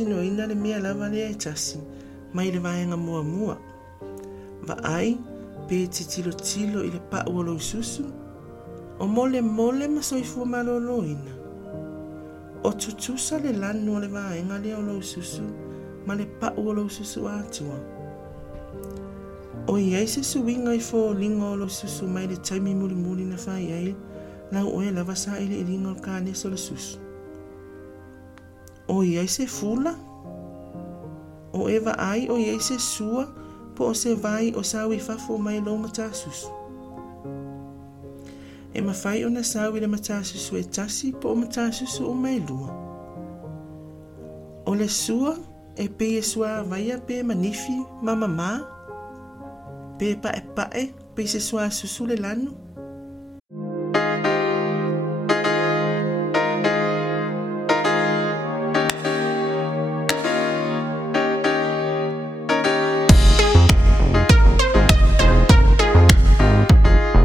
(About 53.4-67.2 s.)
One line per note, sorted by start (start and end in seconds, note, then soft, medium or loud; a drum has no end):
53.49 58.25 D#3 medium
53.49 58.25 G#3 medium
53.49 58.25 F4 medium
53.49 58.25 C5 medium
53.94 54.12 D#4 medium
53.94 54.12 F4 medium
53.94 54.12 G#4 medium
54.24 54.85 D#4 medium
54.24 54.85 F4 medium
54.24 54.85 G4 medium
55.29 55.38 D#4 medium
55.29 55.38 F4 medium
55.29 55.38 G#4 medium
55.44 55.96 D#4 medium
55.44 55.96 F4 medium
55.44 55.96 G#4 loud
56.34 56.51 D#4 medium
56.34 56.52 F4 medium
56.34 56.52 A#4 medium
56.64 57.24 D#4 medium
56.64 57.25 F4 medium
56.64 57.25 G#4 medium
57.69 57.78 D#4 medium
57.69 57.78 F4 medium
57.69 57.78 A#4 loud
57.84 58.29 D#4 medium
57.84 58.29 F4 medium
57.84 58.30 G#4 loud
58.29 63.05 D#3 medium
58.29 63.05 A#3 medium
58.29 63.05 G4 medium
58.29 63.05 C#5 medium
58.74 58.92 C#4 medium
58.74 58.92 D#4 medium
58.74 58.92 G4 medium
58.90 finger snap loud
59.04 59.65 C#4 medium
59.04 59.65 D#4 medium
59.04 59.65 G4 loud
60.09 60.18 C#4 medium
60.09 60.18 D#4 medium
60.09 60.18 A#4 medium
60.09 finger snap loud
60.24 60.76 C#4 medium
60.24 60.76 D#4 medium
60.24 60.76 F4 loud
61.14 61.31 C#4 medium
61.14 61.32 D#4 medium
61.14 61.32 G4 medium
61.44 62.04 C#4 medium
61.44 62.05 D#4 medium
61.44 62.05 G4 medium
62.49 62.58 C#4 medium
62.49 62.58 D#4 medium
62.49 62.58 A#4 loud
62.64 63.09 C#4 medium
62.64 63.07 D#4 medium
62.64 63.09 G4 loud
63.09 63.33 F1 loud
63.09 63.44 D#4 medium
63.09 63.44 F4 medium
63.09 63.44 G#4 loud
63.09 kick loud
63.09 crash medium
63.39 64.25 G#4 medium
63.54 63.66 F2 medium
63.69 63.93 F1 medium
63.69 63.95 D#4 medium
63.69 63.95 F4 medium
63.69 63.95 G#4 medium
63.69 finger snap loud
63.69 kick loud
64.00 64.23 F1 medium
64.14 64.49 D#4 medium
64.14 64.49 F4 medium
64.14 64.49 G#4 medium
64.29 64.60 A#4 loud
64.29 kick loud
64.44 64.56 F1 medium
64.59 64.87 C5 medium
64.74 64.86 G#1 medium
64.74 65.00 D#4 medium
64.74 65.00 F4 medium
64.74 65.00 G#4 medium
64.89 65.13 F1 medium
64.89 65.20 D#5 loud
64.89 finger snap loud
64.89 kick loud
65.19 65.43 E1 loud
65.19 65.54 D#4 medium
65.19 65.54 F4 medium
65.19 65.54 G#4 medium
65.19 65.50 C5 loud
65.49 65.73 F1 loud
65.49 65.80 A#4 loud
65.49 kick loud
65.79 66.14 D#4 medium
65.79 66.14 F4 medium
65.79 66.35 G#4 medium
65.79 66.14 G#4 medium
65.94 66.11 F2 medium
66.09 66.33 F1 loud
66.09 finger snap loud
66.09 kick loud
66.39 66.63 G#1 loud
66.39 66.65 D#4 medium
66.39 66.65 F4 medium
66.39 66.65 G4 medium
66.69 kick loud
66.84 66.96 F1 medium
66.84 67.19 D#4 medium
66.84 67.19 F4 medium
66.84 67.19 G#4 medium
67.14 67.25 F1 medium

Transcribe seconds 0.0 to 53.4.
ina le mea lava le e tasi, mai le vaenga mua mua. Va ai, pe te tilo tilo i le pa uolo susu, o mole ma soifua malo lo ina. O tutusa le lanu o le vaenga le o susu, ma le pa uolo susu atua. o iai se suiga i foliga o lo susu mai le taimi mulimuli na faiai lau oe lava sa i le iliga o le le susu o iai se fula? O e vaai o iai se sua po o se vai o sa i fafo mai louga tasusu e mafai ona sau i le matasusu e tasi po o matasusu o mai lua. O le sua e pe peia e suā avaia pe manifi ma mamā. Pe pa e pa e pe se sua susu le lanu.